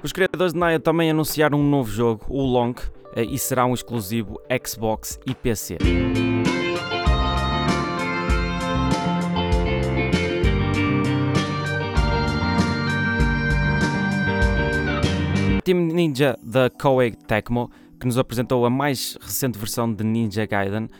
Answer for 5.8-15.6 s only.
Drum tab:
HH |x-x-x-x-x-x-x-x-|x-x-x-x-x-x-x-x-|x-x-x-x-x-x-x-x-|x-x-x-x-x-x-x---|
SD |----o-------o---|----o-------o---|----o-------o---|----o-------o-o-|
FT |----------------|----------------|----------------|---------------o|
BD |o-------o-------|o-------o-----o-|--------o-------|o-o-----o-------|